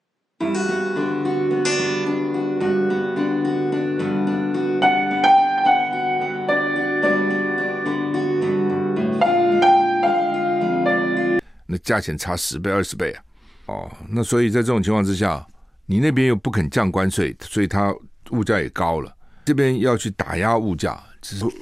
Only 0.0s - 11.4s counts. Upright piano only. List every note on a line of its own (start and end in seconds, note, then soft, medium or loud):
4.82 5.25 F#5 medium
5.24 5.56 G5 medium
5.58 5.65 G5 medium
5.66 6.44 F#5 medium
6.48 7.02 D5 medium
7.03 7.82 D5 medium
9.21 9.61 F5 medium
9.62 10.02 G5 loud
10.03 10.90 F5 medium
10.86 11.38 D5 medium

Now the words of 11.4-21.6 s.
那价钱差十倍二十倍啊。哦，那所以在这种情况之下，你那边又不肯降关税，所以它物价也高了。这边要去打压物价，只是